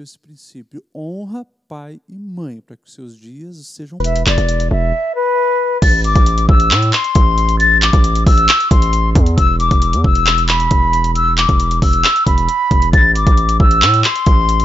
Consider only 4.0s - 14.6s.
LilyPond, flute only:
\new Staff \with { instrumentName = "Flute" } { \time 4/4 \key a \minor \tempo 4 = 135 e''8 d''4 e''4 b'4. | a'''8 d'''4 e'''4 c'''4. | a'''8 d'''4 e'''4 c'''4. | e'''8 d'''4 e'''4 b''4. |
e'''8 d'''4 e'''4 b''4. | a'''8 d'''4 e'''4 c'''4. | }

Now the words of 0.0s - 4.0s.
esse princípio. Honra pai e mãe para que os seus dias sejam